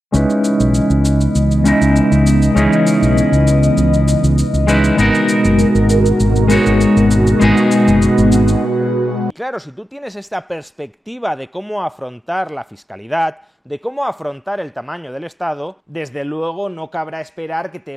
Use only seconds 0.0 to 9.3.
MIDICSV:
0, 0, Header, 1, 5, 480
1, 0, Start_track
1, 0, Key_signature, 4, "minor"
1, 0, Tempo, 606061
1, 113, Time_signature, 4, 2, 24, 8
1, 7369, End_track
2, 0, Start_track
2, 0, Title_t, "Clean electric guitar"
2, 0, Program_c, 0, 27
2, 98, Note_on_c, 0, 56, 71
2, 105, Note_on_c, 0, 61, 68
2, 115, Note_on_c, 0, 63, 70
2, 122, Note_on_c, 0, 64, 65
2, 130, Note_on_c, 0, 71, 83
2, 1278, Note_off_c, 0, 56, 0
2, 1281, Note_off_c, 0, 61, 0
2, 1287, Note_off_c, 0, 63, 0
2, 1290, Note_off_c, 0, 64, 0
2, 1294, Note_off_c, 0, 71, 0
2, 1299, Note_on_c, 0, 56, 75
2, 1309, Note_on_c, 0, 61, 69
2, 1316, Note_on_c, 0, 63, 68
2, 1325, Note_on_c, 0, 64, 67
2, 1334, Note_on_c, 0, 75, 81
2, 1999, Note_off_c, 0, 56, 0
2, 2004, Note_off_c, 0, 61, 0
2, 2007, Note_off_c, 0, 63, 0
2, 2012, Note_off_c, 0, 64, 0
2, 2016, Note_off_c, 0, 75, 0
2, 2017, Note_on_c, 0, 56, 88
2, 2024, Note_on_c, 0, 61, 72
2, 2034, Note_on_c, 0, 63, 77
2, 2042, Note_on_c, 0, 64, 73
2, 2051, Note_on_c, 0, 68, 92
2, 3677, Note_off_c, 0, 56, 0
2, 3681, Note_off_c, 0, 61, 0
2, 3686, Note_off_c, 0, 63, 0
2, 3690, Note_off_c, 0, 64, 0
2, 3695, Note_off_c, 0, 68, 0
2, 3700, Note_on_c, 0, 56, 78
2, 3707, Note_on_c, 0, 61, 62
2, 3709, Note_on_c, 0, 63, 71
2, 3714, Note_on_c, 0, 64, 68
2, 3718, Note_on_c, 0, 71, 83
2, 3920, Note_off_c, 0, 56, 0
2, 3921, Note_off_c, 0, 61, 0
2, 3924, Note_off_c, 0, 63, 0
2, 3926, Note_off_c, 0, 64, 0
2, 3928, Note_off_c, 0, 71, 0
2, 3935, Note_on_c, 0, 56, 76
2, 3945, Note_on_c, 0, 59, 77
2, 3953, Note_on_c, 0, 63, 75
2, 3961, Note_on_c, 0, 66, 72
2, 3967, Note_on_c, 0, 70, 88
2, 5117, Note_off_c, 0, 56, 0
2, 5122, Note_off_c, 0, 59, 0
2, 5126, Note_off_c, 0, 63, 0
2, 5130, Note_off_c, 0, 66, 0
2, 5133, Note_off_c, 0, 70, 0
2, 5135, Note_on_c, 0, 56, 82
2, 5144, Note_on_c, 0, 59, 74
2, 5153, Note_on_c, 0, 63, 72
2, 5160, Note_on_c, 0, 66, 74
2, 5170, Note_on_c, 0, 73, 85
2, 5837, Note_off_c, 0, 56, 0
2, 5841, Note_off_c, 0, 59, 0
2, 5846, Note_off_c, 0, 63, 0
2, 5849, Note_off_c, 0, 66, 0
2, 5854, Note_off_c, 0, 73, 0
2, 5856, Note_on_c, 0, 56, 91
2, 5865, Note_on_c, 0, 59, 75
2, 5875, Note_on_c, 0, 63, 86
2, 5882, Note_on_c, 0, 66, 81
2, 5891, Note_on_c, 0, 68, 97
2, 6825, Note_off_c, 0, 56, 0
2, 6829, Note_off_c, 0, 59, 0
2, 6834, Note_off_c, 0, 63, 0
2, 6837, Note_off_c, 0, 66, 0
2, 6842, Note_off_c, 0, 68, 0
2, 7369, End_track
3, 0, Start_track
3, 0, Title_t, "Analog synth pad"
3, 0, Program_c, 1, 89
3, 107, Note_on_c, 1, 59, 74
3, 107, Note_on_c, 1, 75, 86
3, 109, Note_on_c, 1, 52, 69
3, 110, Note_on_c, 1, 49, 78
3, 3919, Note_off_c, 1, 52, 0
3, 3919, Note_off_c, 1, 59, 0
3, 3919, Note_off_c, 1, 75, 0
3, 3920, Note_off_c, 1, 49, 0
3, 3949, Note_on_c, 1, 66, 91
3, 3950, Note_on_c, 1, 47, 82
3, 3951, Note_on_c, 1, 56, 72
3, 3951, Note_on_c, 1, 70, 73
3, 5853, Note_off_c, 1, 70, 0
3, 5870, Note_on_c, 1, 59, 75
3, 7369, Note_off_c, 1, 47, 0
3, 7369, Note_off_c, 1, 56, 0
3, 7369, Note_off_c, 1, 59, 0
3, 7369, Note_off_c, 1, 66, 0
3, 7369, End_track
4, 0, Start_track
4, 0, Title_t, "Fretless electric bass"
4, 0, Program_c, 2, 35
4, 109, Note_on_c, 2, 37, 82
4, 187, Note_off_c, 2, 37, 0
4, 476, Note_on_c, 2, 35, 72
4, 617, Note_off_c, 2, 35, 0
4, 712, Note_on_c, 2, 37, 81
4, 997, Note_off_c, 2, 37, 0
4, 1071, Note_on_c, 2, 37, 77
4, 1358, Note_off_c, 2, 37, 0
4, 1436, Note_on_c, 2, 37, 73
4, 1577, Note_off_c, 2, 37, 0
4, 1675, Note_on_c, 2, 37, 80
4, 1959, Note_off_c, 2, 37, 0
4, 2027, Note_on_c, 2, 37, 85
4, 2106, Note_off_c, 2, 37, 0
4, 2394, Note_on_c, 2, 35, 75
4, 2536, Note_off_c, 2, 35, 0
4, 2631, Note_on_c, 2, 37, 80
4, 2917, Note_off_c, 2, 37, 0
4, 2988, Note_on_c, 2, 37, 82
4, 3276, Note_off_c, 2, 37, 0
4, 3353, Note_on_c, 2, 37, 77
4, 3496, Note_off_c, 2, 37, 0
4, 3592, Note_on_c, 2, 37, 80
4, 3877, Note_off_c, 2, 37, 0
4, 3948, Note_on_c, 2, 32, 85
4, 4026, Note_off_c, 2, 32, 0
4, 4315, Note_on_c, 2, 30, 78
4, 4457, Note_off_c, 2, 30, 0
4, 4553, Note_on_c, 2, 32, 86
4, 4837, Note_off_c, 2, 32, 0
4, 4910, Note_on_c, 2, 32, 84
4, 5197, Note_off_c, 2, 32, 0
4, 5278, Note_on_c, 2, 32, 75
4, 5418, Note_off_c, 2, 32, 0
4, 5518, Note_on_c, 2, 32, 79
4, 5800, Note_off_c, 2, 32, 0
4, 5873, Note_on_c, 2, 32, 92
4, 5949, Note_off_c, 2, 32, 0
4, 6238, Note_on_c, 2, 30, 77
4, 6378, Note_off_c, 2, 30, 0
4, 6480, Note_on_c, 2, 32, 90
4, 6761, Note_off_c, 2, 32, 0
4, 7369, End_track
5, 0, Start_track
5, 0, Title_t, "Drums"
5, 113, Note_on_c, 9, 69, 36
5, 192, Note_off_c, 9, 69, 0
5, 237, Note_on_c, 9, 69, 17
5, 316, Note_off_c, 9, 69, 0
5, 353, Note_on_c, 9, 69, 59
5, 432, Note_off_c, 9, 69, 0
5, 478, Note_on_c, 9, 69, 27
5, 557, Note_off_c, 9, 69, 0
5, 590, Note_on_c, 9, 69, 36
5, 669, Note_off_c, 9, 69, 0
5, 716, Note_on_c, 9, 69, 18
5, 795, Note_off_c, 9, 69, 0
5, 833, Note_on_c, 9, 69, 63
5, 912, Note_off_c, 9, 69, 0
5, 957, Note_on_c, 9, 69, 28
5, 1036, Note_off_c, 9, 69, 0
5, 1072, Note_on_c, 9, 69, 35
5, 1152, Note_off_c, 9, 69, 0
5, 1199, Note_on_c, 9, 69, 20
5, 1278, Note_off_c, 9, 69, 0
5, 1313, Note_on_c, 9, 69, 68
5, 1392, Note_off_c, 9, 69, 0
5, 1440, Note_on_c, 9, 69, 29
5, 1519, Note_off_c, 9, 69, 0
5, 1554, Note_on_c, 9, 69, 38
5, 1633, Note_off_c, 9, 69, 0
5, 1680, Note_on_c, 9, 69, 19
5, 1759, Note_off_c, 9, 69, 0
5, 1796, Note_on_c, 9, 69, 71
5, 1875, Note_off_c, 9, 69, 0
5, 1919, Note_on_c, 9, 69, 30
5, 1998, Note_off_c, 9, 69, 0
5, 2035, Note_on_c, 9, 69, 40
5, 2114, Note_off_c, 9, 69, 0
5, 2160, Note_on_c, 9, 69, 19
5, 2240, Note_off_c, 9, 69, 0
5, 2273, Note_on_c, 9, 69, 67
5, 2352, Note_off_c, 9, 69, 0
5, 2399, Note_on_c, 9, 69, 28
5, 2478, Note_off_c, 9, 69, 0
5, 2517, Note_on_c, 9, 69, 40
5, 2596, Note_off_c, 9, 69, 0
5, 2639, Note_on_c, 9, 69, 20
5, 2719, Note_off_c, 9, 69, 0
5, 2753, Note_on_c, 9, 69, 63
5, 2832, Note_off_c, 9, 69, 0
5, 2878, Note_on_c, 9, 69, 30
5, 2957, Note_off_c, 9, 69, 0
5, 2991, Note_on_c, 9, 69, 39
5, 3070, Note_off_c, 9, 69, 0
5, 3119, Note_on_c, 9, 69, 21
5, 3198, Note_off_c, 9, 69, 0
5, 3234, Note_on_c, 9, 69, 71
5, 3313, Note_off_c, 9, 69, 0
5, 3359, Note_on_c, 9, 69, 31
5, 3438, Note_off_c, 9, 69, 0
5, 3473, Note_on_c, 9, 69, 43
5, 3552, Note_off_c, 9, 69, 0
5, 3598, Note_on_c, 9, 69, 20
5, 3678, Note_off_c, 9, 69, 0
5, 3712, Note_on_c, 9, 69, 76
5, 3792, Note_off_c, 9, 69, 0
5, 3836, Note_on_c, 9, 69, 32
5, 3915, Note_off_c, 9, 69, 0
5, 3950, Note_on_c, 9, 69, 40
5, 4030, Note_off_c, 9, 69, 0
5, 4077, Note_on_c, 9, 69, 21
5, 4156, Note_off_c, 9, 69, 0
5, 4189, Note_on_c, 9, 69, 66
5, 4268, Note_off_c, 9, 69, 0
5, 4314, Note_on_c, 9, 69, 29
5, 4393, Note_off_c, 9, 69, 0
5, 4428, Note_on_c, 9, 69, 43
5, 4508, Note_off_c, 9, 69, 0
5, 4557, Note_on_c, 9, 69, 20
5, 4636, Note_off_c, 9, 69, 0
5, 4671, Note_on_c, 9, 69, 73
5, 4750, Note_off_c, 9, 69, 0
5, 4798, Note_on_c, 9, 69, 29
5, 4878, Note_off_c, 9, 69, 0
5, 4911, Note_on_c, 9, 69, 39
5, 4991, Note_off_c, 9, 69, 0
5, 5038, Note_on_c, 9, 69, 21
5, 5117, Note_off_c, 9, 69, 0
5, 5150, Note_on_c, 9, 69, 71
5, 5229, Note_off_c, 9, 69, 0
5, 5277, Note_on_c, 9, 69, 33
5, 5357, Note_off_c, 9, 69, 0
5, 5393, Note_on_c, 9, 69, 44
5, 5472, Note_off_c, 9, 69, 0
5, 5521, Note_on_c, 9, 69, 20
5, 5600, Note_off_c, 9, 69, 0
5, 5632, Note_on_c, 9, 69, 70
5, 5711, Note_off_c, 9, 69, 0
5, 5759, Note_on_c, 9, 69, 32
5, 5838, Note_off_c, 9, 69, 0
5, 5871, Note_on_c, 9, 69, 44
5, 5951, Note_off_c, 9, 69, 0
5, 5997, Note_on_c, 9, 69, 19
5, 6076, Note_off_c, 9, 69, 0
5, 6110, Note_on_c, 9, 69, 70
5, 6189, Note_off_c, 9, 69, 0
5, 6240, Note_on_c, 9, 69, 29
5, 6319, Note_off_c, 9, 69, 0
5, 6354, Note_on_c, 9, 69, 42
5, 6433, Note_off_c, 9, 69, 0
5, 6480, Note_on_c, 9, 69, 20
5, 6559, Note_off_c, 9, 69, 0
5, 6592, Note_on_c, 9, 69, 74
5, 6671, Note_off_c, 9, 69, 0
5, 6718, Note_on_c, 9, 69, 31
5, 6797, Note_off_c, 9, 69, 0
5, 7369, End_track
0, 0, End_of_file